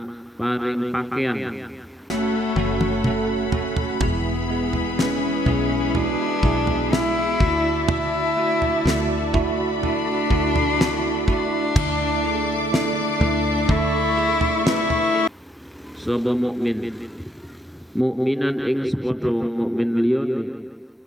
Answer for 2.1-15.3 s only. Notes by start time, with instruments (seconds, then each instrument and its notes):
Already playing: fingered electric bass F#1, tine electric piano A3, string section A4 C#5 F#5 B5
2.10 cello A3, tine electric piano C#4 F#4 A4
2.56 fingered electric bass F#1, tine electric piano A3 C#4 F#4 A4, high tom
2.81 high tom
3.04 tine electric piano A3 C#4 F#4 A4, mid tom
3.52 tine electric piano A3 C#4 F#4 A4, floor tom
3.77 floor tom
4.01 fingered electric bass E1, tine electric piano E3 G#3 B3 E4 G#4, string section G#4 B4 E5, kick, floor tom
4.05 cello B3
4.50 tine electric piano G#3 B3 E4 G#4
4.73 floor tom
4.98 tine electric piano G#3 B3 E4 B4, cello C#4, snare
5.46 fingered electric bass B1, tine electric piano G#3 B3 E4 G#4, floor tom
5.94 tine electric piano G#3 B3 E4 F#4, cello D4, floor tom
6.43 fingered electric bass B1, tine electric piano G#3 B3 E4 G#4, kick
6.67 floor tom
6.92 tine electric piano G#3 B3 E4 G#4, cello E4, snare
7.39 fingered electric bass D2, tine electric piano D3 A3 D4 E4 F#4, string section F#4 D5 A5, kick
7.89 cello E4, floor tom
8.37 tine electric piano A3 D4 E4 F#4
8.62 floor tom
8.85 fingered electric bass D2, tine electric piano A3 D4 E4 A4, snare
9.33 tine electric piano A3 D4 E4 F#4, string section B5, kick, floor tom
9.83 tine electric piano A3 D4 E4 F#4, cello D4, floor tom
10.30 fingered electric bass D2, tine electric piano A3 D4 E4 F#4, kick
10.56 floor tom
10.78 tine electric piano A3 D4 E4 F#4, snare
11.27 tine electric piano A3 D4 E4 F#4, cello D4, kick
11.75 fingered electric bass D2, tine electric piano D3 A3 D4 E4 A4, string section A3 D5 E5 D6, kick, floor tom, crash
12.23 tine electric piano A3 D4 E4 G#4
12.72 tine electric piano A3 D4 E4 A4, cello D4, snare
13.19 fingered electric bass D2, tine electric piano A3 D4 E4 A4, floor tom
13.66 fingered electric bass D2, tine electric piano A3 D4 E4 A4, string section C#6, kick, floor tom
13.71 cello E4
14.15 tine electric piano A3 D4 E4 G#4
14.41 floor tom
14.64 tine electric piano A3 D4 E4 B4, cello E4, snare
14.90 floor tom
15.13 tine electric piano A3 D4 E4 A4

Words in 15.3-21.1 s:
Sapa mukmin? Mukminan ing sepadha mukmin liyane